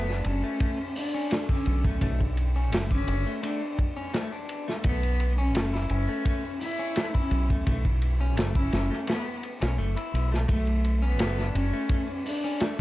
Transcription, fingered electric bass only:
0.00 0.21 F#1 medium
0.25 0.42 F#1 medium
1.67 1.98 B1 medium
2.01 2.72 B1 medium
2.72 3.04 F#1 medium
3.08 3.24 F#1 medium
4.85 5.55 B1 medium
5.55 5.86 F#1 medium
5.90 6.06 F#1 medium
7.31 7.62 B1 medium
7.67 8.37 B1 medium
8.37 8.68 F#1 medium
8.73 8.89 F#1 medium
9.62 9.76 B1 medium
9.78 9.95 F#1 medium
10.14 10.45 B1 medium
10.49 11.20 B1 medium
11.20 11.51 F#1 medium
11.55 11.71 F#1 medium

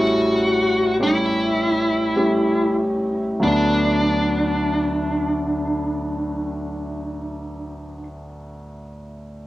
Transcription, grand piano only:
0.00 3.38 A1 medium
0.00 3.38 A2 medium
0.00 1.00 G3 medium
0.00 1.00 A3 medium
0.00 1.00 C#4 medium
0.00 3.43 E4 medium
1.00 2.11 G3 soft
1.00 2.11 A3 soft
1.00 2.11 C#4 soft
1.00 2.11 G4 medium
2.16 3.34 G3 soft
2.16 3.34 A3 soft
2.16 3.35 C#4 soft
2.16 3.35 G4 soft
3.40 8.03 D2 soft
3.40 8.00 F#3 soft
3.40 8.02 A3 soft
3.40 8.03 B3 soft
3.44 8.05 D4 medium

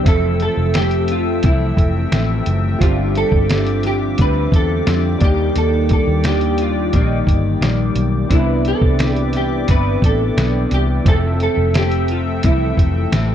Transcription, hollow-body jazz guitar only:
0.08 0.41 A4 loud
0.42 0.77 A4 medium
0.77 1.11 G4 medium
1.11 1.45 F4 medium
1.46 2.44 E4 medium
2.83 3.17 F4 medium
3.17 3.86 A4 loud
3.87 3.95 G4 loud
4.21 4.55 B4 loud
4.56 5.24 A4 medium
5.24 5.55 G4 loud
5.58 5.92 A4 loud
5.93 6.24 A4 medium
6.27 6.61 G4 medium
6.62 6.96 F4 medium
6.96 7.94 D#4 medium
8.33 8.67 E4 medium
8.68 9.15 A4 loud
9.15 9.31 G4 loud
9.37 9.70 G4 medium
9.71 10.02 B4 loud
10.05 10.74 A4 medium
10.74 10.83 G4 loud
11.08 11.17 A4 loud
11.43 11.77 A4 loud
11.77 12.08 G4 medium
12.11 12.20 F4 medium
12.46 13.34 E4 medium

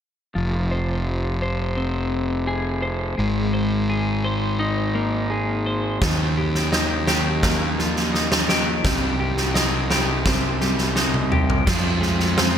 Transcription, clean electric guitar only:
0.35 2.13 F3 soft
0.71 1.41 C5 soft
1.42 2.81 C5 medium
1.77 3.19 C4 soft
2.47 3.19 G#4 medium
2.82 3.18 C5 medium
3.18 4.95 G#3 medium
3.54 4.23 C5 soft
3.89 5.29 G#4 medium
4.25 5.65 C5 medium
4.59 6.72 D#4 medium
4.95 6.01 A#3 medium
5.30 6.01 G#4 soft
5.66 6.02 C5 soft
6.01 7.78 D#3 medium
6.37 7.07 G4 medium
6.72 8.12 D#4 soft
7.07 8.48 G4 medium
7.44 8.85 A#3 medium
7.79 8.85 F3 medium
8.13 8.84 D#4 medium
8.49 9.19 G4 medium
8.84 10.61 C3 medium
9.20 9.89 G4 medium
9.54 10.95 D#4 medium
9.90 11.30 G4 medium
10.26 11.67 C4 medium
10.61 11.66 G3 medium
10.96 11.67 D#4 medium
11.32 11.67 G4 medium
11.67 12.57 F3 medium
12.01 12.57 G#3 medium
12.37 12.57 C4 medium

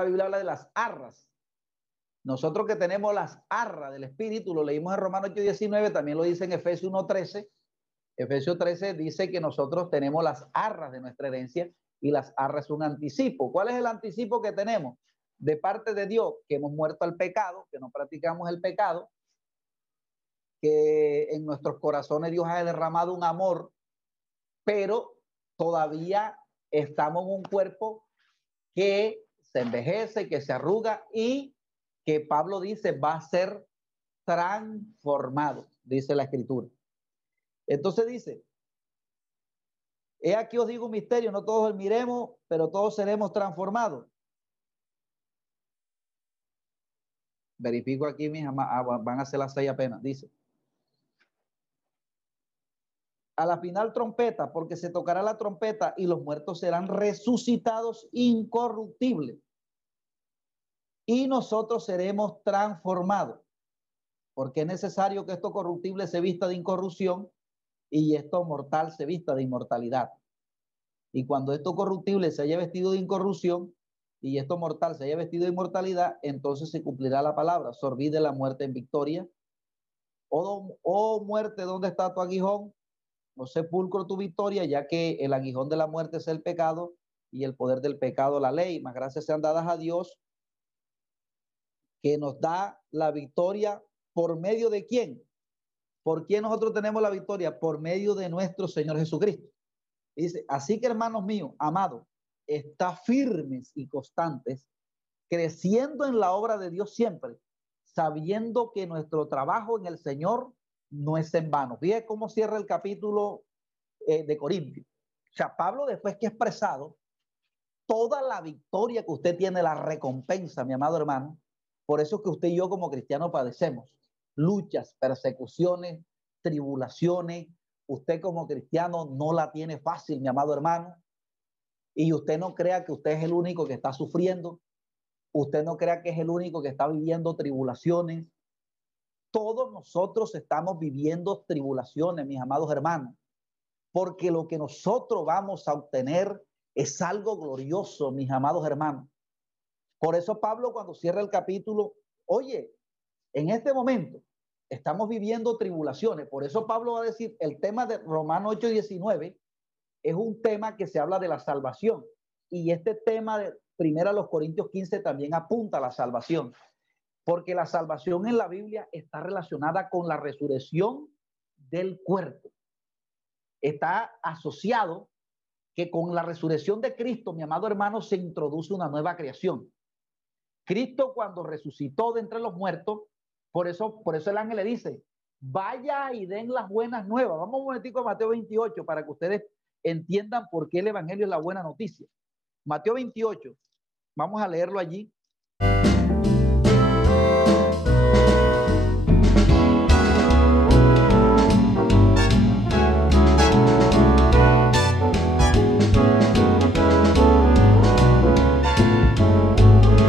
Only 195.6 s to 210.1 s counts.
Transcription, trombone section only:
199.49 199.86 G#3 medium
199.49 199.86 B3 medium
199.49 199.86 C#4 medium
199.49 199.86 E4 medium
199.89 200.12 D#3 medium
199.89 200.13 G#3 medium
199.89 200.13 B3 medium
199.89 200.13 F#4 medium
200.15 200.69 E3 medium
200.15 200.69 B3 medium
200.15 200.68 C#4 medium
200.15 200.69 G#4 medium
200.69 201.09 G#3 medium
200.69 201.09 C#4 medium
200.69 201.09 E4 medium
200.69 201.09 B4 loud
201.10 201.50 G3 medium
201.10 201.50 C#4 medium
201.10 201.50 E4 medium
201.10 201.50 A4 loud
201.75 201.82 E3 medium
201.75 201.82 A#3 medium
201.75 201.82 C#4 medium
201.75 201.82 G4 medium
201.89 202.27 G3 medium
201.89 202.27 A#3 medium
201.89 202.27 C#4 medium
201.89 202.27 E4 medium
202.65 202.70 F4 medium
202.71 203.12 E3 medium
202.71 203.11 A3 medium
202.71 203.11 C#4 medium
202.71 203.11 F#4 loud
203.11 203.35 F#3 medium
203.11 203.36 C#4 medium
203.11 203.35 E4 medium
203.11 203.36 G#4 medium
203.39 203.93 F#3 medium
203.39 203.93 C#4 medium
203.39 203.91 E4 medium
203.39 203.93 A4 medium
203.92 204.32 A3 medium
203.92 204.32 E4 medium
203.92 204.32 F#4 medium
203.92 204.32 D5 loud
204.33 204.70 A3 medium
204.33 204.70 D4 medium
204.33 204.70 F#4 loud
204.33 204.70 B4 loud
205.00 205.13 F#3 medium
205.00 205.13 B3 medium
205.00 205.13 D4 medium
205.00 205.13 A4 medium
205.16 205.55 E3 medium
205.16 205.55 B3 medium
205.16 205.55 D4 medium
205.16 205.55 F#4 medium
205.95 206.32 E3 medium
205.95 206.32 B3 medium
205.95 206.32 C#4 medium
205.95 206.32 G#4 medium
206.34 206.59 D#3 medium
206.34 206.58 G#3 medium
206.34 206.58 B3 medium
206.34 206.58 F#4 medium
206.59 206.67 E3 medium
206.59 206.67 B3 medium
206.59 206.67 C#4 medium
206.59 206.66 G#4 medium
206.75 207.13 G#3 medium
206.75 207.12 C#4 medium
206.75 207.12 E4 medium
206.75 207.12 B4 loud
207.15 207.39 E3 medium
207.15 207.39 B3 medium
207.15 207.39 C#4 medium
207.15 207.39 A4 medium
207.41 207.81 F#3 medium
207.41 207.81 B3 medium
207.41 207.81 D4 medium
207.41 207.81 G#4 loud
207.81 208.22 G#3 medium
207.81 208.22 D4 medium
207.81 208.22 F#4 medium
207.81 208.22 B4 loud
208.23 208.60 G#3 medium
208.23 208.60 C#4 medium
208.23 208.60 F4 medium
208.23 208.60 B4 medium
209.18 209.55 G#3 medium
209.18 209.55 A3 medium
209.18 209.54 C#4 medium
209.18 209.55 E4 medium
209.55 209.80 E3 medium
209.55 209.80 A3 medium
209.55 209.81 C#4 medium
209.55 209.82 F#4 medium
209.81 210.09 E3 medium
209.81 210.09 A3 medium
209.81 210.09 C#4 medium
209.81 210.09 G#4 medium

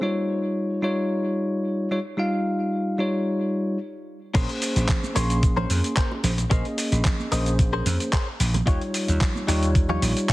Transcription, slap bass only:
4.35 4.45 A#1 loud
4.76 4.85 A#1 medium
5.16 5.64 A#1 medium
5.70 5.80 F2 medium
6.24 6.43 A#1 medium
6.51 6.61 A#1 loud
6.92 7.01 A#1 medium
7.32 7.80 A#1 medium
7.86 7.96 F2 medium
8.40 8.60 A#1 medium
8.67 8.77 D#2 loud
9.09 9.18 D#2 medium
9.48 9.96 D#2 medium
10.02 10.12 A#1 medium

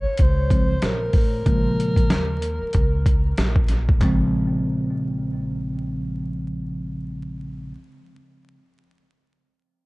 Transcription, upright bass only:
0.05 muted upright bass stroke soft
0.19 0.79 C#2 medium
0.82 1.12 A#1 medium
1.14 1.44 A1 medium
1.46 2.06 A#1 medium
2.10 2.58 D#2 medium
2.61 muted upright bass stroke soft
2.75 3.34 C#2 medium
3.38 3.98 A#1 medium
4.01 7.73 A#1 medium

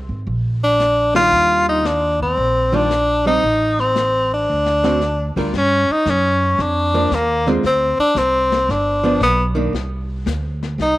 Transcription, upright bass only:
0.09 0.25 G#1 medium
0.27 1.28 A#1 medium
1.32 2.33 D#2 medium
2.37 3.39 A#1 medium
3.43 4.44 A1 medium
4.50 5.33 D2 medium
5.36 5.52 D2 medium
5.53 5.86 G2 medium
5.89 muted upright bass stroke soft
6.06 6.57 F#2 medium
6.58 7.10 F2 medium
7.11 7.62 D#2 medium
7.63 7.97 D2 medium
7.99 muted upright bass stroke soft
8.15 8.67 C2 medium
8.68 9.20 G1 medium
9.21 9.72 B1 medium
9.73 10.25 C2 medium
10.26 10.77 D2 medium
10.78 10.98 C2 medium

